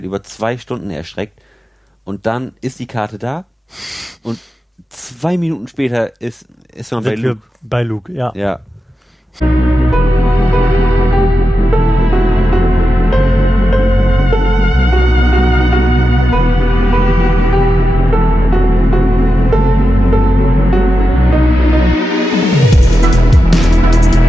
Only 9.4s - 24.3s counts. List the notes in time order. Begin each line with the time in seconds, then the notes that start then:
Already playing: B1 F#3 B3 D#4
9.93 E1 E3 G4 B4 F#5
10.53 B4
11.13 G4
11.52 E1 A3 C4 E4
11.73 A4
12.13 F#4
12.53 F#4
13.12 F#1 C5 F#5
13.73 C5
14.32 A4
14.73 B1 B3 D#4
14.93 F#4
15.33 F#4
15.73 F#4
16.33 E1 E3 G4 B4
16.93 B4
17.53 G4
17.93 E1 A3 C4
18.13 A4
18.52 F#4
18.93 F#4
19.52 F#1 F#3 A4, riser
20.13 A4
20.73 F#4
21.13 B1 B3 D#4
21.33 D#4
21.72 D#4
22.33 high tom
22.43 high tom
22.53 mid tom
22.63 mid tom
22.72 E1 E3 B3 E4, kick, closed hi-hat, crash
22.83 shaker
22.93 closed hi-hat
23.03 E3 B3 E4, shaker
23.13 E1, closed hi-hat
23.33 E2, kick, open hi-hat
23.43 E1
23.53 snare, closed hi-hat
23.63 E1, shaker
23.73 closed hi-hat
23.83 E1 E3 B3 E4
23.93 closed hi-hat
24.03 shaker
24.13 E1, open hi-hat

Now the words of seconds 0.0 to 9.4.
über zwei Stunden erstreckt. Und dann ist die Karte da. Und zwei Minuten später ist, ist man bei Sind wir Luke. bei Luke, ja. Ja.